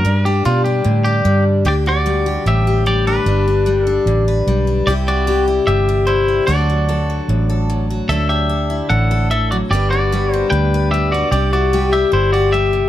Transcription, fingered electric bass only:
X:1
M:4/4
L:1/8
Q:1/4=149
K:G
V:1 name="Fingered electric bass" clef=bass
G,,2 B,,2 A,,2 G,,2 | D,,4 A,,,4 | G,,,4 A,,,2 B,,,2 | C,,4 G,,,4 |
D,,4 A,,,4 | D,,4 A,,,4 | G,,,4 D,,4 | C,,4 G,,,4 |]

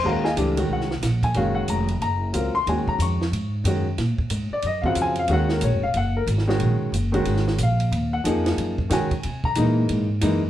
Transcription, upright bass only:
X:1
M:4/4
L:1/8
Q:"Swing" 1/4=183
K:Ebdor
V:1 name="Upright bass" clef=bass
E,,2 D,,2 C,,2 B,,,2 | G,,,2 F,,,2 G,,,2 D,, z | E,, z F,,2 A,,2 G,,2 | B,, z A,, z G,,2 F,,2 |
E,,2 (3B,,, G,,, E,,, G,,,2 A,,,2 | B,,, z G,,,2 A,,,2 B,,,2 | E,,2 F,,2 G,,2 D, z | C,2 B,,2 ^G,,2 _G,,2 |]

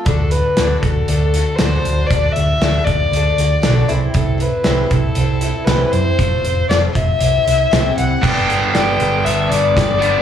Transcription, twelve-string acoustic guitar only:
X:1
M:4/4
L:1/8
Q:1/4=117
K:Dmix
V:1 name="Twelve-string acoustic guitar"
[D,A,DFA] [DFA] [D,A,DFA] [DFA] [A,DFA] [DFA] [D,A,DFA]2 | [D,A,DFA] [DFA] [D,A,DFA] [DFA] [A,DFA] [DFA] [D,A,DFA] [C,E,G,CEc]- | [C,E,G,CEc] [G,CEc] [C,E,G,CEc] [G,CEc] [G,CEc] [G,CEc] [C,E,G,CEc]2 | [=F,A,C=Fc] [CFc] [F,A,CFc] [CFc] [G,CEc] [G,CEc] [C,E,G,CEc]2 |
[G,DAB] [DAB] [G,DAB] [DAB] [G,DAB] [DAB] [G,DAB]2 |]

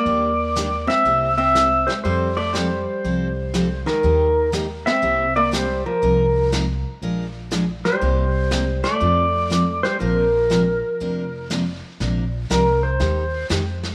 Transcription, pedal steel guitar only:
X:1
M:4/4
L:1/8
Q:"Swing" 1/4=120
K:Bb
V:1 name="Pedal steel guitar"
d3 =e2 e2 c | c d c4- c B- | B2 z =e2 d c B- | B2 z4 z c- |
c3 d4 c | B6 z2 | z2 B c3 z2 |]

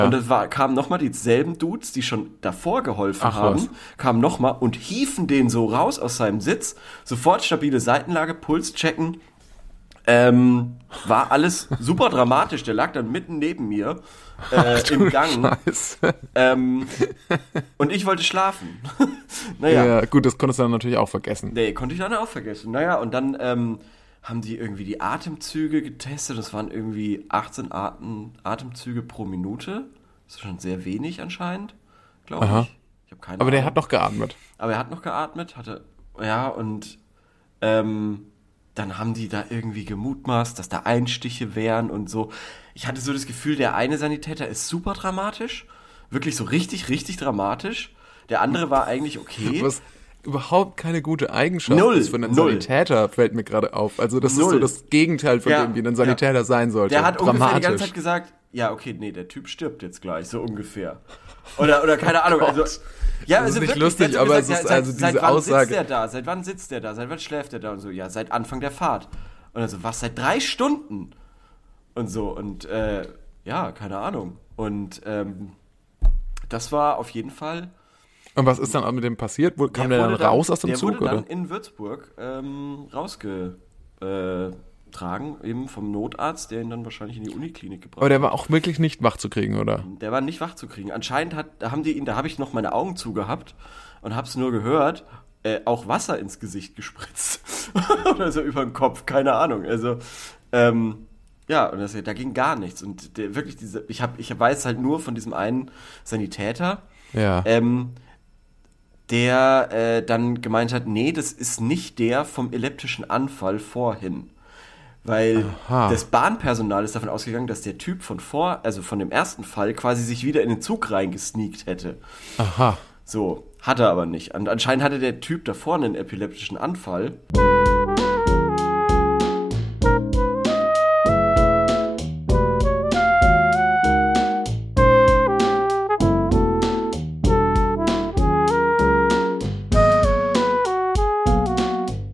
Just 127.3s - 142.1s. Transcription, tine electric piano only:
X:1
M:4/4
L:1/8
Q:"Swing 16ths" 1/4=97
K:D#m
V:1 name="Tine electric piano"
[=G,=DF=A]3 [F,CE^G]2 [F,CEG]2 z | [G,CD^B]3 z [=A,=EG=B] [A,EGB]2 z | [=A,F=G=d]3 [^G,EFc]2 [G,^DF^A]2 z | [G,CDA]3 z [G,B,=E=A] [=A,B,EF]2 z |
[=G,=DF=G=A]3 [F,CE^G]2 [F,CEG]2 z | [F,A,B,G]3 z2 [F,A,B,e]2 z |]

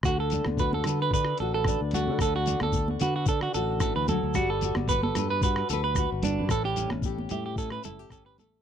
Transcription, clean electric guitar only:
X:1
M:4/4
L:1/16
Q:1/4=112
K:D
V:1 name="Clean electric guitar"
F A2 z B A2 B B2 A A2 z F2 | A F2 A2 z F F A F A2 A B A2 | F A2 z B A2 B B2 A B2 z D2 | A G2 z3 G G A B A2 A B A2 |]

